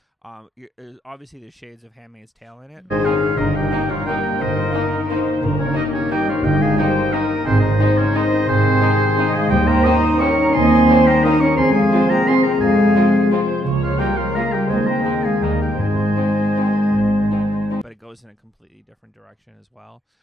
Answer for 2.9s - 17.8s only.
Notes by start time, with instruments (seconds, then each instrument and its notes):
Already playing: harp G#2 D#3 C4 D#4 G#4 D#5, trombone section D#3 G#3, cello section G#3, french horn section C4 D#4, clarinet G#4, viola section C5, flute D#5, oboe G#5
3.03 cello section F3, violin section C4 D#4 G#4, harp D#4, clarinet F4, viola section G#4, flute C#5, oboe F5
3.22 harp C4
3.37 double bass section G1, harp G2, trombone section D#3 A#3, cello section D#3, french horn section A#3 D#4, clarinet D#4, viola section A#4, flute A#4, oboe D#5
3.54 cello section G3, harp A#3, clarinet G4, flute D#5, oboe G5
3.71 violin section A#3 D#4, harp D#4, viola section A#4
3.89 cello section F3, clarinet F4, harp A#4, flute C#5, oboe F5
4.06 cello section G3, violin section A#3 D#4, harp D#4, clarinet G4, flute D#5, oboe G5
4.24 harp A#3
4.40 double bass section G1, harp G2, cello section D#3, clarinet D#4, flute A#4, viola section C5, oboe D#5
4.58 harp G3
4.73 violin section A#3 D#4, harp D#4, viola section A#4
4.93 harp A#4
5.08 violin section A#3 D#4, harp D#4, viola section C5
5.27 harp A#3
5.41 double bass section G1, harp G2, trombone section D#3 A#3, french horn section A#3 D#4, viola section A#4
5.58 cello section C#3, harp A#3, clarinet C#4, flute A#4, oboe C#5
5.74 cello section D#3, violin section A#3 D#4, clarinet D#4, harp D#4, viola section G4, flute A#4, oboe D#5
5.92 cello section C#3, clarinet C#4, flute A#4, harp A#4, oboe C#5
6.10 cello section G3, violin section A#3 D#4, harp D#4, clarinet G4, flute D#5, oboe G5
6.27 cello section F3, harp A#3, clarinet F4, flute C#5, oboe F5
6.43 double bass section G1, harp G2, cello section G3, clarinet G4, flute D#5, oboe G5
6.60 harp G3, cello section G#3, clarinet G#4, flute F5, oboe G#5
6.78 cello section G3, violin section A#3 D#4, harp D#4, clarinet G4, viola section C5, flute D#5, oboe G5
6.96 harp A#4
7.13 cello section D#3, violin section A#3 D#4, clarinet D#4, harp D#4, viola section A#4, flute A#4, oboe D#5
7.31 harp A#3
7.45 double bass section G#1, harp G#2, cello section C3, trombone section D#3 G#3, clarinet C4, french horn section C4 D#4, flute G#4, viola section G#4, oboe C5
7.60 cello section D#3, harp G#3, clarinet D#4, flute C5, oboe D#5
7.80 violin section G#3 D#4, harp D#4, viola section C5
7.98 cello section C#3, clarinet C#4, flute A#4, harp C5, oboe C#5
8.14 cello section D#3, violin section G#3 D#4, clarinet D#4, harp D#4, flute C5, viola section C5, oboe D#5
8.33 harp G#3
8.48 double bass section G#1, harp G#2, cello section C3, clarinet C4, flute G#4, oboe C5
8.65 harp D#3
8.81 violin section G#3 D#4, harp D#4, viola section G#4
9.00 harp C5
9.18 violin section G#3 D#4, harp D#4, viola section D#5
9.34 harp G#3, cello section G#3, clarinet G#4, flute F5, oboe G#5
9.50 double bass section D#2, harp D#3, timpani D#3, trombone section D#3 G3, cello section G3, french horn section C#4 D#4, clarinet G4, viola section C5, flute D#5, oboe G5
9.67 cello section A#3, harp C#4, clarinet A#4, flute G5, oboe A#5
9.84 violin section A#3 C#4 G4, cello section D#4, clarinet D#5, flute A#5, oboe D#6
10.04 harp G4
10.20 violin section A#3 C#4 G4, cello section C#4, harp A#4, viola section A#4, clarinet C#5, flute A#5, oboe C#6
10.39 harp C#4
10.53 double bass section D#2, harp D#3, cello section C4, clarinet C5, viola section D#5, flute G#5, oboe C6
10.72 harp G3
10.89 violin section A#3 C#4 G4, harp A#4, viola section C5
11.07 cello section A#3, harp G4, clarinet A#4, flute G5, oboe A#5
11.24 violin section A#3 C#4 G4, cello section D#4, viola section A#4, harp A#4, clarinet D#5, flute A#5, oboe D#6
11.41 cello section C#4, harp C#4, clarinet C#5, flute A#5, oboe C#6
11.55 double bass section F2, harp F3, trombone section G#3, cello section C4, french horn section C4 F4, viola section G#4, clarinet C5, flute G#5, oboe C6
11.60 trombone section C3
11.72 cello section G#3, harp C4, clarinet G#4, flute F5, oboe G#5
11.92 violin section G#3 C4 F4, harp F4, viola section C5
12.09 cello section A#3, harp G#4, clarinet A#4, flute G5, oboe A#5
12.26 violin section G#3 C4 F4, cello section C4, harp F4, viola section G#4, clarinet C5, flute G#5, oboe C6
12.43 cello section A#3, harp C4, clarinet A#4, flute G5, oboe A#5
12.60 double bass section F2, harp F3, cello section G#3, clarinet G#4, flute F5, oboe G#5
12.79 harp G#3
12.95 violin section G#3 C4 F4, harp F4
13.16 harp G#4
13.32 violin section G#3 C4 F4, harp F4, viola section C5
13.50 harp C4
13.65 double bass section C#2, trombone section C#3 G#3, harp C#3, french horn section A#3 F4, viola section C#5
13.82 cello section F3, harp A#3, clarinet F4, flute C#5, oboe F5
13.99 cello section G3, violin section G#3 A#3 F4, harp F4, clarinet G4, viola section A#4, flute D#5, oboe G5
14.17 cello section F3, clarinet F4, harp G#4, flute C#5, oboe F5
14.35 violin section G#3 A#3 F4, cello section A#3, harp F4, clarinet A#4, flute F5, oboe A#5
14.52 cello section G3, harp A#3, clarinet G4, flute D#5, oboe G5
14.69 double bass section D#2, trombone section D#3, harp D#3, cello section G#3, french horn section C4 D#4, clarinet G#4, viola section C5, flute D#5, oboe G#5
14.85 cello section A#3, harp C4, clarinet A#4, flute G5, oboe A#5
15.04 violin section G#3 C4 D#4, harp D#4, viola section G#4
15.22 cello section G#3, clarinet G#4, harp G#4, flute F5, oboe G#5
15.42 double bass section D#2, cello section D#3, harp D#3, violin section G3 A#3 D#4, trombone section G3, french horn section A#3, clarinet D#4, flute A#4, viola section A#4, oboe D#5
15.60 cello section G3, harp A#3 D#4, clarinet G4, flute D#5, oboe G5
15.78 double bass section G#1, harp G#2, timpani G#2, trombone section D#3 G#3, cello section G#3, french horn section C4 D#4, clarinet G#4, viola section C5, flute D#5, oboe G#5
15.98 harp G#3
16.17 violin section G#3 C4 D#4, harp C4
16.38 harp D#4
16.57 violin section G#3 C4 D#4, harp C4
16.77 harp G#3
16.94 double bass section G#1, harp G#2
17.14 harp D#3
17.31 violin section G#3 C4 D#4, harp C4
17.52 harp D#4
17.71 violin section G#3 C4 D#4, harp C4